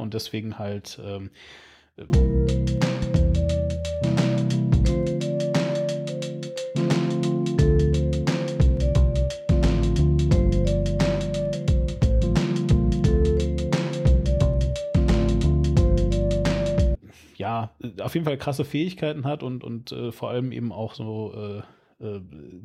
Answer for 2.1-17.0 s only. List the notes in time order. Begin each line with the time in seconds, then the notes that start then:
2.12 C2 C3 E3 G3 A#3 E4 A#4, kick, closed hi-hat
2.47 C5, closed hi-hat
2.67 closed hi-hat
2.81 C5, snare, clap, closed hi-hat
3.02 muted fingered electric bass stroke, closed hi-hat
3.14 E2, kick, closed hi-hat
3.35 D5, closed hi-hat
3.49 closed hi-hat
3.70 closed hi-hat
3.85 closed hi-hat
4.01 C3 E3 G3 A#3 E4, snare, closed hi-hat
4.16 C3 E3 G3 A#3 E4, snare, clap, closed hi-hat
4.38 closed hi-hat
4.50 C3 E3 G3 A#3 E4, closed hi-hat
4.72 A1, kick, closed hi-hat
4.85 D3 F3 A3 C4 F4 C5, closed hi-hat
5.07 closed hi-hat
5.20 D5, closed hi-hat
5.40 closed hi-hat
5.54 D5, snare, clap, closed hi-hat
5.75 closed hi-hat
5.89 closed hi-hat
6.07 C5, closed hi-hat
6.22 closed hi-hat
6.43 closed hi-hat
6.56 C5, closed hi-hat
6.75 D3 F3 A3 C4 F4, snare, closed hi-hat
6.91 D3 F3 A3 C4 F4, snare, clap, closed hi-hat
7.10 closed hi-hat
7.21 D3 F3 A3 C4 F4, closed hi-hat
7.46 closed hi-hat
7.58 D2 D3 F3 A3 C4 A4, kick, closed hi-hat
7.62 F4
7.79 closed hi-hat
7.93 C5, closed hi-hat
8.13 closed hi-hat
8.27 C5, snare, clap, closed hi-hat
8.48 closed hi-hat
8.60 C2, kick, closed hi-hat
8.80 D5, closed hi-hat
8.95 C2, kick, closed hi-hat
9.15 closed hi-hat
9.30 closed hi-hat
9.49 D3 F3 A3 C4 F4, kick, snare, closed hi-hat
9.62 A1 D3 F3 A3 C4 F4, snare, clap, closed hi-hat
9.83 closed hi-hat
9.96 D2 D3 F3 A3 C4 F4, closed hi-hat
10.19 closed hi-hat
10.30 G1 D3 F3 G3 A#3 F4 C5, kick, closed hi-hat
10.52 closed hi-hat
10.65 D5, closed hi-hat
10.86 closed hi-hat
10.99 D5, snare, clap, closed hi-hat
11.21 closed hi-hat
11.34 closed hi-hat
11.53 C5, closed hi-hat
11.68 kick, closed hi-hat
11.88 closed hi-hat
12.02 A1 C5, kick, closed hi-hat
12.20 D3 F3 G3 A#3 F4, closed hi-hat
12.35 D3 F3 G3 A#3 F4, snare, clap, closed hi-hat
12.56 closed hi-hat
12.69 A#1 D3 F3 G3 A#3 F4, kick, closed hi-hat
12.92 closed hi-hat
13.04 D2 D3 F3 A3 C4 A4, kick, closed hi-hat
13.08 F4
13.25 closed hi-hat
13.37 C5, closed hi-hat
13.58 closed hi-hat
13.72 C5, snare, clap, closed hi-hat
13.93 closed hi-hat
14.05 C2, kick, closed hi-hat
14.26 D5, closed hi-hat
14.40 C2, kick, closed hi-hat
14.61 closed hi-hat
14.76 closed hi-hat
14.94 D3 F3 A3 C4 F4, kick, snare, closed hi-hat
15.07 A1 D3 F3 A3 C4 F4, snare, clap, closed hi-hat
15.29 closed hi-hat
15.41 D2 D3 F3 A3 C4, closed hi-hat
15.45 F4
15.64 closed hi-hat
15.75 G1 D3 F3 G3 A#3 F4 C5, kick, closed hi-hat
15.97 closed hi-hat
16.11 D5, closed hi-hat
16.31 closed hi-hat
16.45 D5, snare, clap, closed hi-hat
16.66 closed hi-hat
16.78 kick, closed hi-hat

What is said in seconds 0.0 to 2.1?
und deswegen halt ähm, äh,